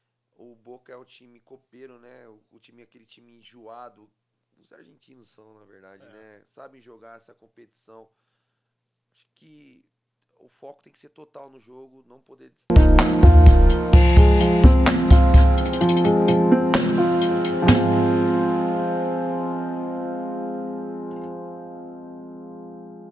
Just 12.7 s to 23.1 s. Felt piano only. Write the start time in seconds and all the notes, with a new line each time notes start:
Already playing: F3 A#3 D#4 F4
12.76 D#4
13.00 F3
13.23 F4
13.93 F3
14.17 G#3
14.40 F3
14.64 C4
14.88 F3
15.10 F4
15.81 F3
16.04 G#3
16.28 F3
16.52 C4
16.74 F3
16.98 F4
17.62 F3 G#3
17.70 C4
17.74 F4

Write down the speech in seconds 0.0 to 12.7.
O Boca é o time copeiro, né? O, o, time aquele time enjoado. Os argentinos são, na verdade, é. né? Sabem jogar essa competição. Acho que o foco tem que ser total no jogo, não poder